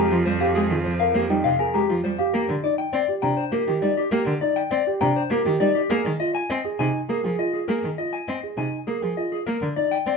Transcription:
Already playing: cello F2, clean electric guitar G4, grand piano G4, celesta A#5
0.11 cello F3, grand piano F4
0.25 cello G3, clean electric guitar C5
0.40 clean electric guitar G4, grand piano G4, celesta F5
0.55 cello G#3, clean electric guitar G#4, grand piano G#4
0.70 cello D#3, grand piano F4
0.84 cello F3, clean electric guitar C5
1.00 grand piano A#4, clean electric guitar F5
1.14 cello A#3, grand piano G4, clean electric guitar C5
1.30 cello G3, grand piano D#4, celesta G5
1.44 cello C3, clean electric guitar F5
1.59 grand piano G#4, clean electric guitar A#4, celesta G#5
1.74 cello G#3, grand piano G4, clean electric guitar G4, celesta A#5
1.89 cello F3, grand piano F4
2.04 cello G3, clean electric guitar C5
2.18 grand piano G4, clean electric guitar G4, celesta F5
2.33 cello A#3, grand piano G4, clean electric guitar A#4
2.49 cello D3
2.63 grand piano D#4, clean electric guitar D5
2.78 clean electric guitar G5
2.93 cello C4, clean electric guitar D5
3.08 grand piano G4
3.22 cello C3, grand piano D4, clean electric guitar G5, celesta A#5
3.37 clean electric guitar C5
3.52 cello A#3, clean electric guitar G4, grand piano A#4
3.67 cello D#3, grand piano G4
3.82 cello G3, grand piano D#4, clean electric guitar D5
3.97 clean electric guitar G4
4.12 cello A#3, grand piano G4, clean electric guitar A#4
4.26 cello D3
4.41 grand piano D#4, clean electric guitar D5
4.56 clean electric guitar G5
4.71 cello C4, clean electric guitar D5
4.86 grand piano G4
5.01 cello C3, grand piano D4, clean electric guitar G5, celesta A#5
5.16 clean electric guitar C5
5.30 cello A#3, clean electric guitar G4, grand piano A#4
5.46 cello D#3, grand piano G4
5.60 cello G3, grand piano D#4, clean electric guitar D5
5.75 clean electric guitar G4
5.90 cello A#3, grand piano G#4, clean electric guitar A#4
6.05 cello D#3
6.20 grand piano F4, clean electric guitar D#5
6.35 clean electric guitar G#5
6.50 cello C4, clean electric guitar D#5
6.64 grand piano G#4
6.79 cello C3, grand piano D#4, clean electric guitar G#5
7.09 cello A#3, clean electric guitar G#4, grand piano A#4
7.24 cello F3, grand piano G#4
7.39 grand piano F4, clean electric guitar D#5
7.53 clean electric guitar G#4
7.68 cello A#3, grand piano G#4, clean electric guitar A#4
7.84 cello D#3
7.98 grand piano F4, clean electric guitar D#5
8.13 clean electric guitar G#5
8.28 cello C4, clean electric guitar D#5
8.43 grand piano G#4
8.57 cello C3, grand piano D#4, clean electric guitar G#5
8.87 cello A#3, clean electric guitar G#4, grand piano A#4
9.02 cello F3, grand piano G#4
9.17 grand piano F4, clean electric guitar D#5
9.32 clean electric guitar G#4
9.47 cello A#3, clean electric guitar A#4
9.62 cello D3
9.76 grand piano D#4, clean electric guitar D5
9.91 clean electric guitar G5
10.06 cello C4, clean electric guitar D5

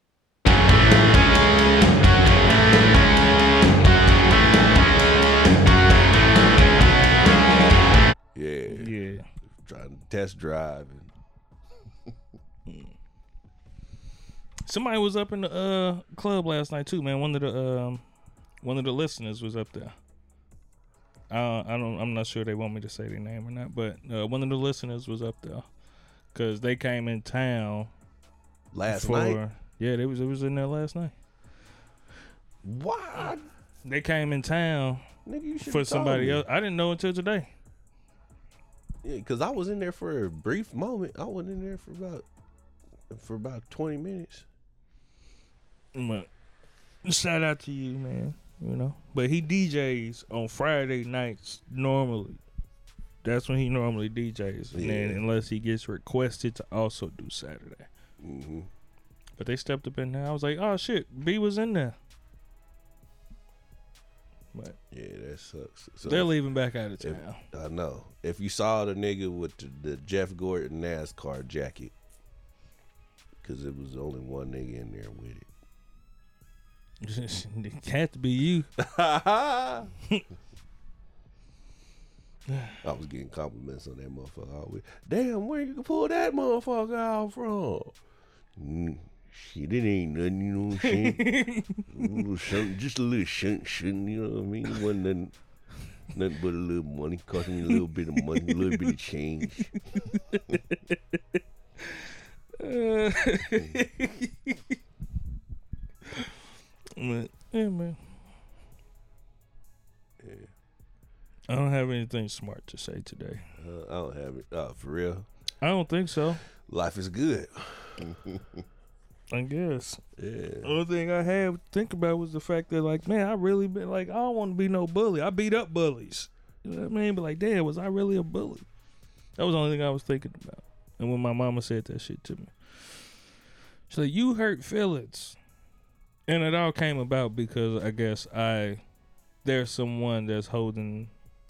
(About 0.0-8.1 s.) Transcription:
0.46 picked electric bass F#1, distorted electric guitar F#2 C#3 F#3, kick, ride
0.69 picked electric bass A1, distorted electric guitar A2 E3 A3, kick, ride
0.81 snare
0.91 snare, ride
1.13 picked electric bass C#2, distorted electric guitar C#3 G#3 C#4, kick, ride
1.35 ride
1.59 ride
1.81 picked electric bass F#1, distorted electric guitar F#2 C#3, snare, ride
2.03 picked electric bass F#2, distorted electric guitar F#3 C#4 F#4, kick, ride
2.26 picked electric bass F#1, distorted electric guitar F#2 C#3 F#3, kick, ride
2.49 picked electric bass A1, distorted electric guitar A2 E3 A3, ride
2.61 snare
2.73 snare, ride
2.94 picked electric bass C#2, distorted electric guitar C#3 G#3 C#4, kick, ride
3.17 ride
3.39 ride
3.62 picked electric bass F#1, distorted electric guitar F#2 C#3, snare, ride
3.84 picked electric bass F#2, distorted electric guitar F#3 C#4 F#4, kick, ride
4.08 picked electric bass F#1, distorted electric guitar F#2 C#3 F#3, kick, ride
4.30 picked electric bass A1, distorted electric guitar A2 E3 A3, ride
4.43 snare
4.54 snare, ride
4.75 picked electric bass C#2, distorted electric guitar C#3 G#3 C#4, kick, ride
4.99 ride
5.22 ride
5.44 picked electric bass F#1, distorted electric guitar F#2 C#3, snare, ride
5.66 picked electric bass F#2, distorted electric guitar F#3 C#4 F#4, kick, ride
5.90 picked electric bass F#1, distorted electric guitar F#2 C#3 F#3, kick, ride
6.13 picked electric bass A1, distorted electric guitar A2 E3 A3, ride
6.36 snare, ride
6.57 picked electric bass C#2, distorted electric guitar C#3 G#3 C#4, kick, ride
6.79 picked electric bass B1, distorted electric guitar B2 F#3 B3, kick, ride
7.04 ride
7.24 picked electric bass C#2, distorted electric guitar C#3 G#3 C#4, snare, ride
7.38 snare
7.49 snare
7.59 snare
7.70 picked electric bass F#1, distorted electric guitar F#2 C#3 F#3, kick, crash
7.92 picked electric bass A1, distorted electric guitar A2 E3 A3, kick, ride

